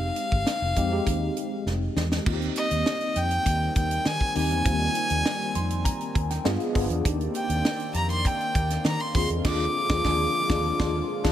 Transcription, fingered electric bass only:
0, 0, Header, 1, 2, 480
1, 0, Start_track
1, 0, Tempo, 598802
1, 1815, Time_signature, 4, 2, 24, 8
1, 9069, End_track
2, 0, Start_track
2, 0, Title_t, "Fingered electric bass"
2, 0, Program_c, 0, 33
2, 255, Note_on_c, 0, 31, 85
2, 339, Note_off_c, 0, 31, 0
2, 494, Note_on_c, 0, 29, 95
2, 579, Note_off_c, 0, 29, 0
2, 615, Note_on_c, 0, 41, 84
2, 784, Note_off_c, 0, 41, 0
2, 854, Note_on_c, 0, 39, 78
2, 1023, Note_off_c, 0, 39, 0
2, 1331, Note_on_c, 0, 29, 74
2, 1501, Note_off_c, 0, 29, 0
2, 1571, Note_on_c, 0, 40, 87
2, 1742, Note_off_c, 0, 40, 0
2, 1815, Note_on_c, 0, 39, 88
2, 1984, Note_off_c, 0, 39, 0
2, 2173, Note_on_c, 0, 39, 85
2, 2258, Note_off_c, 0, 39, 0
2, 2532, Note_on_c, 0, 41, 78
2, 2702, Note_off_c, 0, 41, 0
2, 2773, Note_on_c, 0, 39, 90
2, 2943, Note_off_c, 0, 39, 0
2, 3014, Note_on_c, 0, 39, 88
2, 3183, Note_off_c, 0, 39, 0
2, 3251, Note_on_c, 0, 51, 90
2, 3337, Note_off_c, 0, 51, 0
2, 3492, Note_on_c, 0, 39, 89
2, 3612, Note_off_c, 0, 39, 0
2, 3612, Note_on_c, 0, 40, 84
2, 3698, Note_off_c, 0, 40, 0
2, 3730, Note_on_c, 0, 39, 102
2, 3901, Note_off_c, 0, 39, 0
2, 4090, Note_on_c, 0, 39, 82
2, 4176, Note_off_c, 0, 39, 0
2, 4451, Note_on_c, 0, 41, 73
2, 4706, Note_off_c, 0, 41, 0
2, 4934, Note_on_c, 0, 39, 79
2, 5103, Note_off_c, 0, 39, 0
2, 5170, Note_on_c, 0, 43, 100
2, 5256, Note_off_c, 0, 43, 0
2, 5414, Note_on_c, 0, 31, 95
2, 5499, Note_off_c, 0, 31, 0
2, 5528, Note_on_c, 0, 40, 84
2, 5615, Note_off_c, 0, 40, 0
2, 5653, Note_on_c, 0, 39, 98
2, 5823, Note_off_c, 0, 39, 0
2, 6006, Note_on_c, 0, 39, 101
2, 6094, Note_off_c, 0, 39, 0
2, 6366, Note_on_c, 0, 41, 85
2, 6623, Note_off_c, 0, 41, 0
2, 6854, Note_on_c, 0, 39, 94
2, 7023, Note_off_c, 0, 39, 0
2, 7090, Note_on_c, 0, 51, 88
2, 7176, Note_off_c, 0, 51, 0
2, 7332, Note_on_c, 0, 39, 110
2, 7418, Note_off_c, 0, 39, 0
2, 7452, Note_on_c, 0, 40, 100
2, 7538, Note_off_c, 0, 40, 0
2, 7573, Note_on_c, 0, 39, 95
2, 7737, Note_off_c, 0, 39, 0
2, 7932, Note_on_c, 0, 39, 110
2, 8035, Note_off_c, 0, 39, 0
2, 8052, Note_on_c, 0, 39, 114
2, 8217, Note_off_c, 0, 39, 0
2, 8413, Note_on_c, 0, 39, 107
2, 8577, Note_off_c, 0, 39, 0
2, 8655, Note_on_c, 0, 39, 106
2, 8818, Note_off_c, 0, 39, 0
2, 9014, Note_on_c, 0, 39, 93
2, 9069, Note_off_c, 0, 39, 0
2, 9069, End_track
0, 0, End_of_file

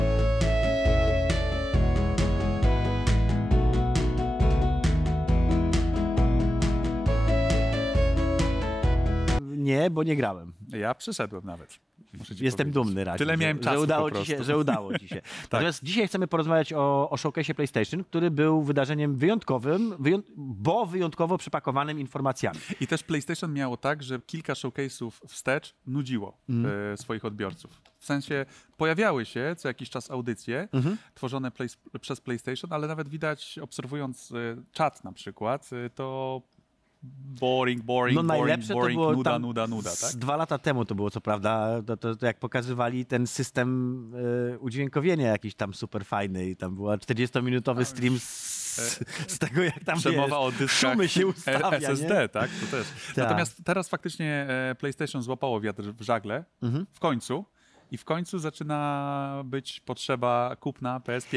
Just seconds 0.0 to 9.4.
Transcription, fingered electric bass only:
0, 0, Header, 1, 2, 480
1, 0, Start_track
1, 0, Key_signature, 3, "major"
1, 0, Tempo, 443787
1, 1878, Time_signature, 4, 2, 24, 8
1, 10152, End_track
2, 0, Start_track
2, 0, Title_t, "Fingered electric bass"
2, 0, Program_c, 0, 33
2, 0, Note_on_c, 0, 33, 73
2, 801, Note_off_c, 0, 33, 0
2, 925, Note_on_c, 0, 28, 77
2, 1760, Note_off_c, 0, 28, 0
2, 1877, Note_on_c, 0, 28, 80
2, 2296, Note_off_c, 0, 28, 0
2, 2356, Note_on_c, 0, 30, 72
2, 2764, Note_off_c, 0, 30, 0
2, 2837, Note_on_c, 0, 32, 72
2, 3245, Note_off_c, 0, 32, 0
2, 3318, Note_on_c, 0, 33, 71
2, 3726, Note_off_c, 0, 33, 0
2, 3797, Note_on_c, 0, 35, 83
2, 4636, Note_off_c, 0, 35, 0
2, 4752, Note_on_c, 0, 37, 76
2, 5163, Note_off_c, 0, 37, 0
2, 5235, Note_on_c, 0, 39, 73
2, 5644, Note_off_c, 0, 39, 0
2, 5713, Note_on_c, 0, 40, 77
2, 6553, Note_off_c, 0, 40, 0
2, 6680, Note_on_c, 0, 35, 64
2, 7517, Note_off_c, 0, 35, 0
2, 7639, Note_on_c, 0, 33, 72
2, 8476, Note_off_c, 0, 33, 0
2, 8594, Note_on_c, 0, 28, 66
2, 9433, Note_off_c, 0, 28, 0
2, 9555, Note_on_c, 0, 28, 82
2, 10152, Note_off_c, 0, 28, 0
2, 10152, End_track
0, 0, End_of_file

